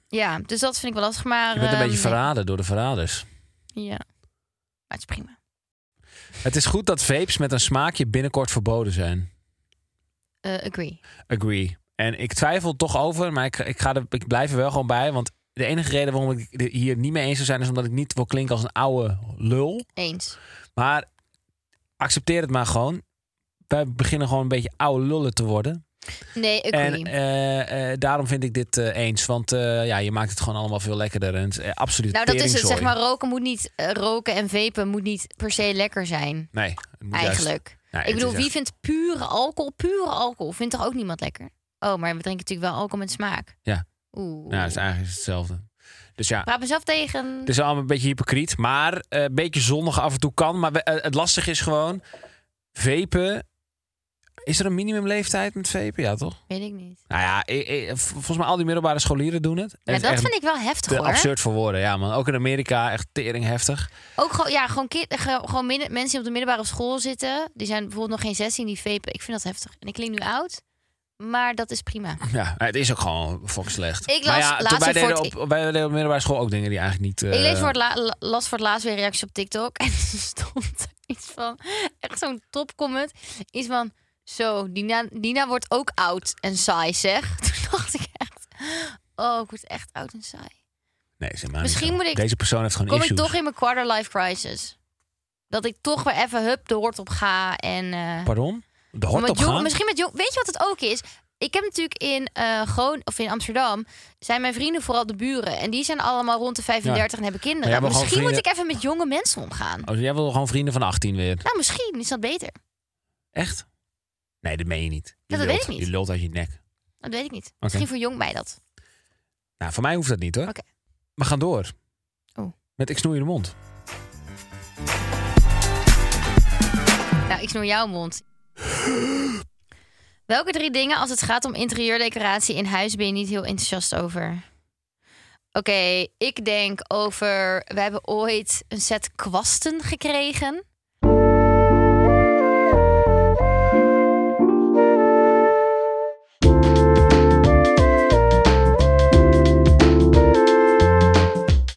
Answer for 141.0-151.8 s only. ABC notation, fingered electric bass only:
X:1
M:4/4
L:1/16
Q:"Swing 16ths" 1/4=89
K:Dm
V:1 name="Fingered electric bass" clef=bass
G,,,6- G,,, z3 E,,,2 F,,,2 ^F,,,2 | z16 | D,,6- D,, z3 B,,,2 C,,2 ^C,,2 | D,,6- D,, z3 F,,3 z3 |]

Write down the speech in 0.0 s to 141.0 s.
Ja, dus dat vind ik wel lastig. Maar, Je bent een ehm, beetje verraden door de verraders. Ja, maar het is prima. Het is goed dat vapes met een smaakje binnenkort verboden zijn. Eh, agree. Agree. En ik twijfel toch over, maar ik, ik, ga er, ik blijf er wel gewoon bij. Want de enige reden waarom ik het hier niet mee eens zou zijn... is omdat ik niet wil klinken als een oude lul. Eens. Maar accepteer het maar gewoon. Wij beginnen gewoon een beetje oude lullen te worden. Nee, En agree. eh, eh, daarom vind ik dit eh, eens. Want ja, je maakt het gewoon allemaal veel lekkerder. En het absoluut nou, dat is het. Zeg maar, roken moet niet... roken en vapen moet niet per se lekker zijn. Nee, het moet juist- Eigenlijk. Ik bedoel, wie echt- vindt pure alcohol? Pure alcohol vindt toch ook niemand lekker? Oh, maar we drinken natuurlijk wel alcohol met smaak. Ja. Oeh. Ja, het is eigenlijk hetzelfde. Dus ja, Praat mezelf tegen. het is allemaal een beetje hypocriet. Maar eh, een beetje zonnig af en toe kan. Maar we- eh, het lastige is gewoon... Vapen... Is er een minimumleeftijd met vapen? Ja, toch? Weet ik niet. Nou ja, volgens mij al die middelbare scholieren doen het. Ja, Het dat vind ik wel heftig hoor. absurd voor woorden. Ja, man. Ook in Amerika echt tering heftig. Ook gewoon, ja, gewoon, kind, gewoon mensen die op de middelbare school zitten. Die zijn bijvoorbeeld nog geen 16, die vapen. Ik vind dat heftig. En ik klink nu oud. Maar dat is prima. Ja, het is ook gewoon fucking slecht. Ik maar las ja, toen laatst wij deden het- op, wij deden op middelbare school ook dingen die eigenlijk niet... eh, Ik lees voor het la- la- las voor het laatst weer reacties op TikTok. En er stond iets van, echt zo'n topcomment. Iets van, zo, Dina, Dina wordt ook oud en saai, zeg. Toen dacht ik echt, oh, ik word echt oud en saai. Nee, zeg maar Misschien moet ik- Deze persoon heeft gewoon Kom ik issues. toch in mijn quarter life crisis. Dat ik toch weer even hup de hort op ga en... eh, Pardon? Hort met op jong- gaan? Misschien met jong. Weet je wat het ook is? Ik heb natuurlijk in uh, of in Amsterdam zijn mijn vrienden vooral de buren en die zijn allemaal rond de 35 en hebben kinderen. Misschien moet ik even met jonge mensen omgaan. Oh, jij wil gewoon vrienden van 18 weer. Nou, misschien is dat beter. Echt? Nee, dat meen je niet. Je dat lult. weet ik niet. Je lult uit je nek. Dat weet ik niet. Misschien voor jong mij dat. Nou, voor mij hoeft dat niet hoor. Oké. We gaan door. Oh. Met ik snoei je de mond. Nou, ik snoer jouw mond. Welke drie dingen als het gaat om interieurdecoratie in huis ben je niet heel enthousiast over? Oké, ik denk over. We hebben ooit een set kwasten gekregen